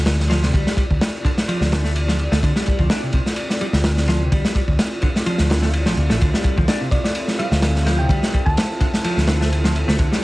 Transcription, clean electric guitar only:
0.30 F3
0.43 C3
0.54 G3
0.77 G3
1.25 D3
1.48 F3
1.72 D3
1.84 A3
2.08 F3
2.32 A3
2.43 D3
2.56 G3
2.79 F3
2.90 D4
3.03 C3
3.14 C3
3.61 G3
4.08 F3
4.21 C3
4.32 G3
4.55 G3
5.03 D3
5.26 F3
5.50 D3
5.62 A3
5.86 F3
6.10 A3
6.21 D3
6.33 G3
6.57 F3
6.68 D4
6.81 C3
6.92 C3
7.39 G3
7.86 F3
7.99 C3
8.10 G3
8.33 G3
8.80 D3
9.04 F3
9.28 D3
9.41 A3
9.64 F3
9.88 A3
9.99 D3
10.12 G3

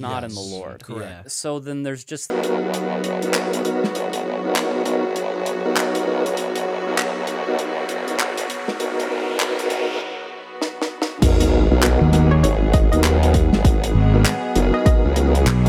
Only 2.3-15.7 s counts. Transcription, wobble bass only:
Already playing: D#2
2.62 D#2
3.04 F#1
3.34 G#1
3.95 G#1
4.25 G#1
4.44 F#1
4.74 G#1
5.16 G#1
5.65 D#2
6.07 C#2
6.37 G#1
6.68 G#1
6.86 D#2
7.47 D#2
7.89 F#1
8.19 G#1
8.80 G#1
9.10 G#1
9.28 F#1
9.59 G#1
11.22 G#1
11.71 B1
12.43 G#1
12.93 D#2
13.53 G#1
14.56 F#1
15.05 C#2

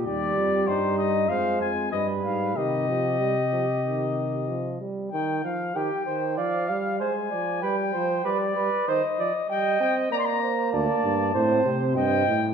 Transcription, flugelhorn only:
0.07 G4
0.68 D#4
1.29 C5
1.92 B4
2.56 G4
5.75 G4
6.06 C5
6.37 D5
6.68 F5
7.00 C5
7.31 D5
7.62 B4
7.93 C5
8.24 B4
8.56 B4
8.88 C5
9.19 D5
9.50 D#5
10.12 D5
10.43 C5
10.73 D5
11.35 C5
11.96 D#5

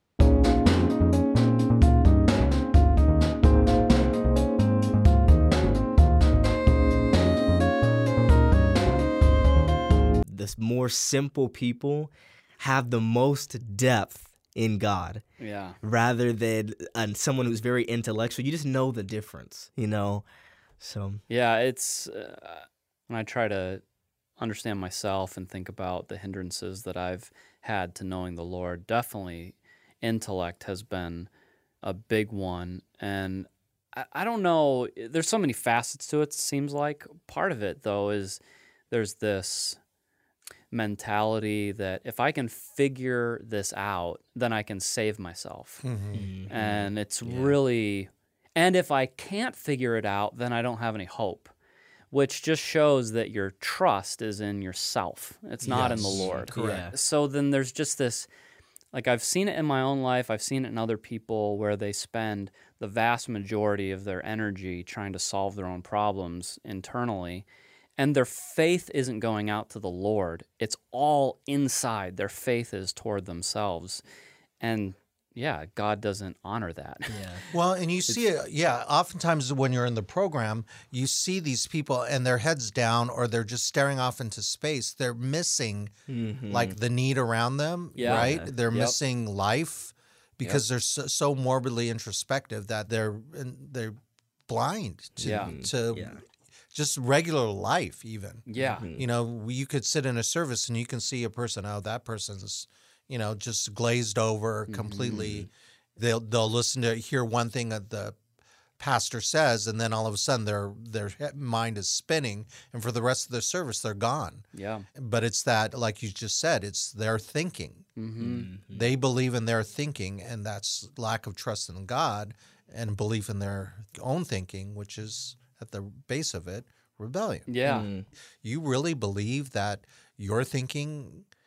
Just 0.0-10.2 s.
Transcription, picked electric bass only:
0.20 A#1
0.66 F2
1.00 F2
1.35 A#2
1.70 A#2
2.05 G2
2.39 C#2
2.74 G1
3.08 D#2
3.43 G#1
3.90 C2
4.24 C2
4.59 G#2
4.94 G#2
5.28 D#2
5.63 G#1
5.98 D#2
6.33 G#1
6.67 A#1
7.14 F2
7.48 F2
7.82 A#2
8.17 A#2
8.52 G2
8.86 C#2
9.21 G1
9.56 D#2
9.91 G#1

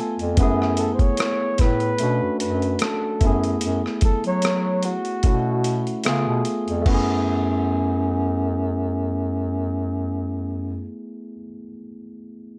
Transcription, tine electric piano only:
Already playing: A3 B3 F4 G#5
0.36 G#3 B3
0.40 A3 E4 G#4
2.00 A3 C#4 D4 F#4
3.20 A3 B3
3.25 E4 G#4
5.24 A3 C#4 E4 F#4
6.05 A3 B3 F4 G#4
6.82 A3
6.86 B3
6.90 E4
6.94 G#4

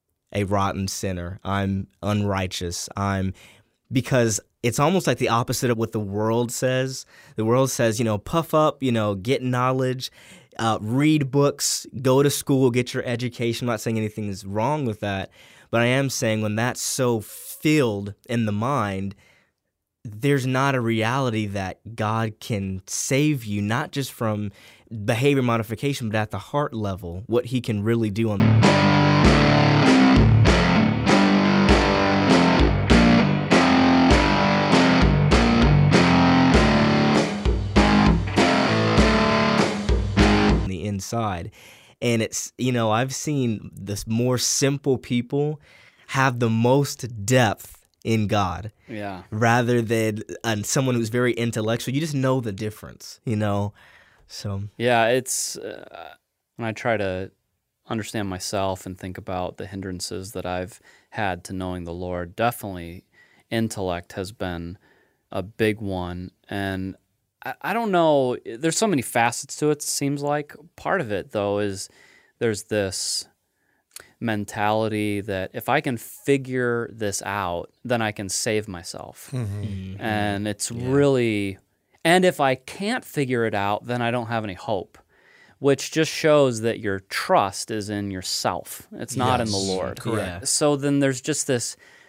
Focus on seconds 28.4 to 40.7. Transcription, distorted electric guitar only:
Already playing: D2 A2
28.62 G2 D3 G3
29.23 D2 A2 D3
29.84 C3 G3 C4
30.14 D2 A2
30.45 F2 C3 F3
30.76 D2 A2
31.06 G2 D3 G3
31.68 G2 D3 G3
32.28 F2 C3 F3
32.58 G2 D3
32.90 A#2 F3 A#3
33.19 G2 D3
33.50 F2 C3 F3
34.10 G2 D3 G3
34.71 F2 C3 F3
35.01 G2 D3
35.31 A#2 F3 A#3
35.62 G2 D3
35.91 F2 C3 F3
36.53 D2 A2 D3
37.76 G#2 D#3 G#3
38.06 muted distorted electric guitar stroke
38.37 F2 C3 F3
38.67 A2 E3 A3
38.98 D2 A2 D3
40.18 G#2 D#3 G#3
40.50 muted distorted electric guitar stroke

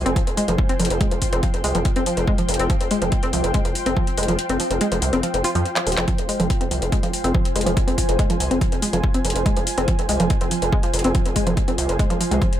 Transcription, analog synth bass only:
0.06 F1
0.27 F1
0.48 F1
0.80 F1
0.90 F1
1.12 F1
1.33 F1
1.54 F1
1.64 C2
1.75 F1
1.96 F1
2.17 F1
2.49 F1
2.59 F1
2.81 F1
3.02 F1
3.23 F1
3.33 C2
3.44 F1
3.65 F1
3.86 F1
4.18 F1
4.28 F1
4.50 F1
4.71 F1
4.92 F1
5.02 C2
5.13 F1
5.34 F1
5.55 F2
5.87 D#1
5.98 F1
6.19 F1
6.40 F1
6.61 F1
6.71 C2
6.82 F1
7.03 F1
7.24 F1
7.56 F1
7.67 F1
7.88 F1
8.09 F1
8.30 F1
8.40 C2
8.51 F1
8.72 F1
8.93 F1
9.25 F1
9.35 F1
9.57 F1
9.78 F1
9.99 F1
10.09 C2
10.20 F1
10.41 F1
10.62 F1
10.94 F1
11.05 F1
11.26 F1
11.47 F1
11.68 F1
11.78 C2
11.89 F1
12.10 F1
12.31 C2

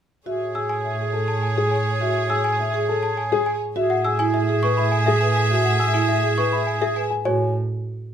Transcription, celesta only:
0.55 E6
0.69 G#5
1.28 A5
1.42 G#5
1.72 G#5
2.30 E6
2.44 G#5
3.03 A5
3.17 G#5
3.46 G#5
3.90 F#5
4.05 E6
4.19 G#5
4.34 E5
4.63 C#6
4.77 B5
4.92 G#5
5.06 E5
5.21 G#5
5.65 F#5
5.79 E6
5.94 G#5
6.09 E5
6.38 C#6
6.53 B5
6.67 G#5
6.82 E5
6.96 G#5
7.25 G#5

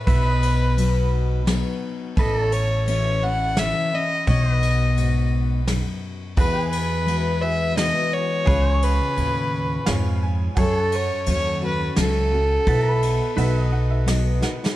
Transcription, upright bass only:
0.07 B1
2.17 A1
4.27 B1
6.37 E2
8.47 C#2
9.17 D#2
9.87 F2
10.57 F#2
11.27 D#2
11.97 C#2
12.67 B1
13.37 B1

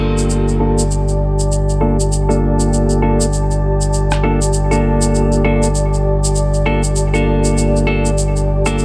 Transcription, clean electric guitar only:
Already playing: A#3 D4 F4 A4
0.60 A#3 D4 F4 A4
1.81 A#3 D4 F4 A4
2.29 A#3 D4 F4 A4
3.02 A#3 D4 F4 A4
4.24 A#3 D4 F4 A4
4.71 A#3 D4 F4 A4
5.45 A#3 D4 F4 A4
6.66 A#3 D4 F4 A4
7.14 A#3 D4 F4 A4
7.87 A#3 D4 F4 A4
8.66 A#3 D4 F4 A4

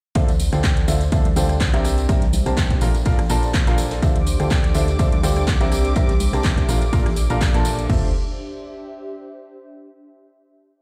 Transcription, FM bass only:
0.15 D2
0.53 D2
0.88 D2
1.12 D2
1.36 D2
1.74 C2
2.09 C2
2.46 C2
2.81 A#1
3.06 A#1
3.30 A#1
3.67 A#1
4.02 D2
4.40 D2
4.75 D2
4.99 D2
5.23 D2
5.61 C2
5.96 C2
6.33 C2
6.68 A#1
6.93 A#1
7.30 A#1
7.54 A#1
7.90 D2

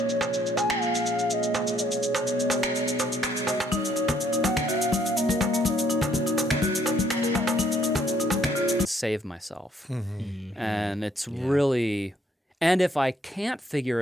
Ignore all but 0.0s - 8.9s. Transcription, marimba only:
3.72 D#4
3.96 D#4
4.33 D#4
4.57 D#5
4.68 F#4
4.93 D#4
5.17 A#3
5.29 A#4
5.41 A#3
5.54 A#3
5.65 D#4
5.89 D#4
6.26 D#4
6.50 D#5
6.62 F#4
6.86 D#4
7.10 A#3
7.23 A#4
7.34 A#3
7.47 A#3
7.59 D#4
7.83 D#4
8.20 D#4
8.44 D#5
8.55 F4
8.79 D#4

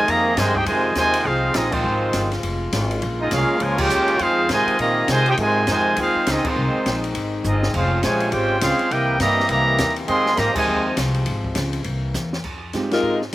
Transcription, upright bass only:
0.08 F2
0.37 G2
0.66 F2
0.96 D#2
1.25 C2
1.54 A#1
1.84 G#1
2.14 G1
2.43 F1
2.73 G#1
3.02 A#1
3.31 C2
3.61 C#2
3.89 D#2
4.20 F2
4.49 G#2
4.67 muted upright bass stroke
4.79 A#2
5.08 C3
5.38 G#2
5.67 F2
5.97 D#2
6.15 muted upright bass stroke
6.27 C#2
6.56 C2
6.74 muted upright bass stroke
6.86 A#1
7.15 G#1
7.44 G1
7.74 F1
8.03 A#1
8.32 G#1
8.61 C#2
8.79 muted upright bass stroke
8.91 C2
9.20 G2
9.49 C2
9.79 D#2
10.08 F2
10.38 G#2
10.55 muted upright bass stroke
10.68 D#2
10.97 C2
11.26 G#1
11.56 C#2
11.85 C2
12.14 E2
12.44 F2
12.74 G2
13.02 G#2

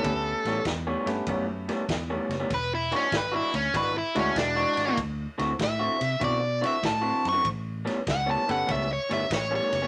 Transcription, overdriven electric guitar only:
Already playing: A4
2.54 B4
2.75 E4
2.96 C#4
3.17 B4
3.36 E4
3.55 C#4
3.76 B4
3.98 E4
4.19 C#4
4.39 D4
5.64 E5
6.24 D5
6.66 E5
6.86 A5
7.29 C#6
8.11 F#5
8.31 A5
8.51 F#5
8.71 E5
8.93 C#5
9.13 E5
9.34 C#5
9.56 C#5

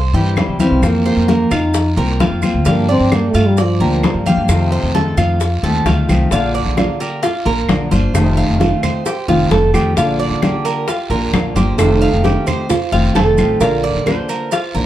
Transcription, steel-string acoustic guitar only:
0.14 E3 G3 C4 E4
0.36 E3 G3 C4 E4
0.60 E3 G3 C4 E4
0.82 F3 A#3 C4 F4
1.28 F3 A#3 C4 F4
1.75 muted steel-string acoustic guitar stroke
1.97 A#3 C4 F4
2.20 F3 A#3 C4 F4
2.43 A#3 C4 F4
2.66 D3 F3 A#3 D4 G4
3.12 F3 A#3 D4 G4
3.58 muted steel-string acoustic guitar stroke
3.81 F3 A#3 D4 G4
4.04 F3 A#3 D4 G4
4.27 F3 A#3 D4 G4
4.49 C3 D#3 A3 C4 F4
4.94 D#3 A3 C4 F4
5.41 muted steel-string acoustic guitar stroke
5.63 D#3 A3 C4 F4
5.87 D#3 A3 C4 F4
6.09 D#3 A3 C4 F4
6.32 D3 A#3 D4 F4
6.77 D3 A#3 D4 F4
7.23 muted steel-string acoustic guitar stroke
7.45 A#3 D4 F4
7.69 D3 A#3 D4 F4
7.91 A#3 D4 F4
8.14 C3 D#3 A3 C4 F4
8.60 D#3 A3 C4 F4
9.06 muted steel-string acoustic guitar stroke
9.28 D#3 A3 C4 F4
9.51 D#3 A3 C4 F4
9.74 D#3 A3 C4 F4
9.97 D3 A#3 D4 F4
10.43 D3 A#3 D4 F4
10.88 muted steel-string acoustic guitar stroke
11.11 A#3 D4 F4
11.33 D3 A#3 D4 F4
11.56 A#3 D4 F4
11.79 C3 D#3 A3 C4 F4
12.24 D#3 A3 C4 F4
12.71 muted steel-string acoustic guitar stroke
12.93 D#3 A3 C4 F4
13.15 D#3 A3 C4 F4
13.38 D#3 A3 C4 F4
13.62 D3 A#3 D4 F4
14.07 D3 A#3 D4 F4
14.52 muted steel-string acoustic guitar stroke
14.75 A#3 D4 F4

